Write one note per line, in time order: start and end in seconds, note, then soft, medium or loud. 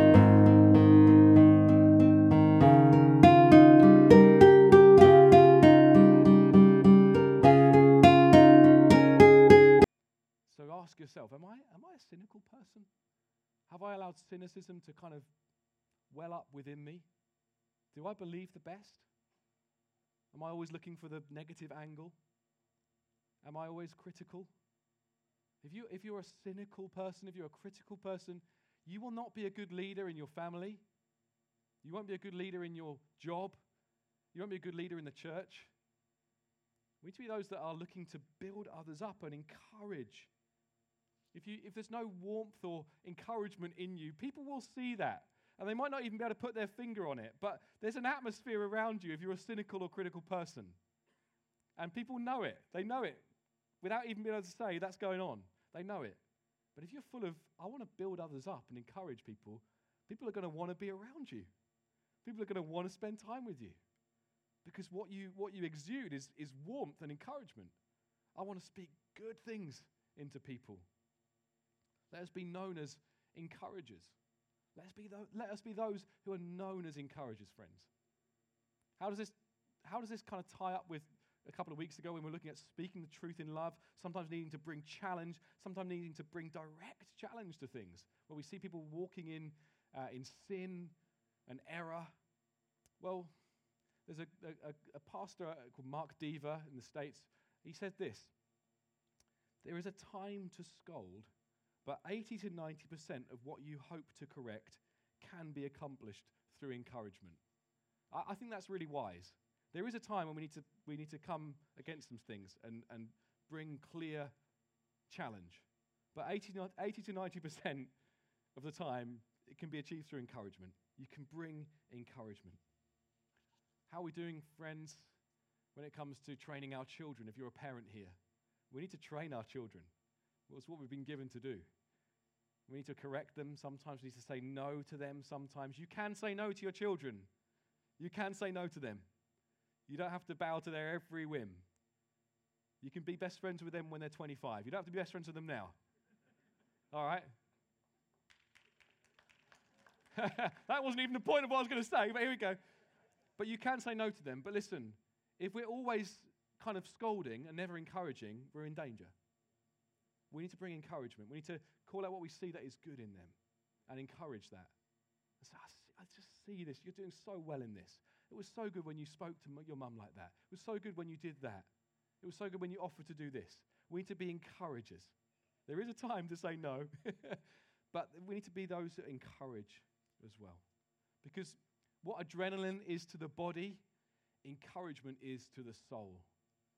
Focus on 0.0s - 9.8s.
0.00 0.12 G#2 medium
0.00 0.73 D#3 medium
0.00 0.13 C4 soft
0.00 2.63 D#4 medium
0.00 0.48 F4 medium
0.14 2.57 G#2 medium
0.14 0.45 C4 soft
0.46 1.06 C4 soft
0.74 1.35 D#3 medium
1.07 1.67 C4 soft
1.36 2.30 D#3 medium
1.68 1.98 C4 soft
2.00 2.58 C4 soft
2.31 3.82 D#3 soft
2.60 5.00 C#3 medium
2.93 3.23 A#4 soft
3.23 4.10 F4 medium
3.52 4.40 D#4 medium
3.83 4.12 G3 soft
4.10 5.00 G3 medium
4.10 4.96 A#4 medium
4.41 4.71 G4 medium
4.72 5.00 G4 medium
4.98 5.31 F4 medium
4.98 5.62 G4 medium
5.04 7.41 C#3 medium
5.32 6.23 F4 medium
5.63 7.44 D#4 medium
5.95 6.24 G3 soft
6.25 6.52 G3 soft
6.53 6.83 G3 medium
6.84 7.41 G3 soft
7.14 7.44 A#4 soft
7.43 9.79 C#3 medium
7.43 8.64 C#4 soft
7.43 8.03 F4 soft
7.43 7.72 G#4 soft
7.73 8.03 G#4 soft
8.03 8.90 F4 medium
8.33 9.53 D#4 medium
8.64 8.92 C#4 soft
8.90 9.80 C#4 medium
8.90 9.19 A#4 loud
9.20 9.49 G#4 loud
9.50 9.80 G#4 loud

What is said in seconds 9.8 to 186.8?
So ask yourself am I, am I a cynical person? Have I allowed cynicism to kind of well up within me? Do I believe the best? Am I always looking for the negative angle? Am I always critical? If, you, if you're a cynical person, if you're a critical person, you will not be a good leader in your family. You won't be a good leader in your job. You won't be a good leader in the church. We need to be those that are looking to build others up and encourage. If, you, if there's no warmth or encouragement in you, people will see that. And they might not even be able to put their finger on it, but there's an atmosphere around you if you're a cynical or critical person. And people know it. They know it without even being able to say that's going on. They know it. But if you're full of, I want to build others up and encourage people, people are going to want to be around you. People are going to want to spend time with you. Because what you, what you exude is, is warmth and encouragement. I want to speak good things into people. Let us be known as encouragers. Let us be, let us be those who are known as encouragers, friends. How does, this, how does this kind of tie up with a couple of weeks ago when we were looking at speaking the truth in love, sometimes needing to bring challenge, sometimes needing to bring direct challenge to things, where we see people walking in, uh, in sin and error. Well, there's a, a, a pastor called Mark Dever in the States. He said this There is a time to scold, but 80 to 90% of what you hope to correct can be accomplished through encouragement. I, I think that's really wise. There is a time when we need to, we need to come against some things and, and bring clear challenge. But 80, 80 to 90% of the time, it can be achieved through encouragement. You can bring encouragement. How are we doing, friends, when it comes to training our children? If you're a parent here, we need to train our children. Well, it's what we've been given to do. We need to correct them. Sometimes we need to say no to them. Sometimes you can say no to your children. You can say no to them. You don't have to bow to their every whim. You can be best friends with them when they're 25. You don't have to be best friends with them now. All right? that wasn't even the point of what I was going to say, but here we go. But you can say no to them. But listen, if we're always kind of scolding and never encouraging, we're in danger. We need to bring encouragement. We need to call out what we see that is good in them and encourage that. I, see, I just see this. You're doing so well in this. It was so good when you spoke to your mum like that. It was so good when you did that. It was so good when you offered to do this. We need to be encouragers. There is a time to say no, but we need to be those that encourage as well. Because what adrenaline is to the body, encouragement is to the soul.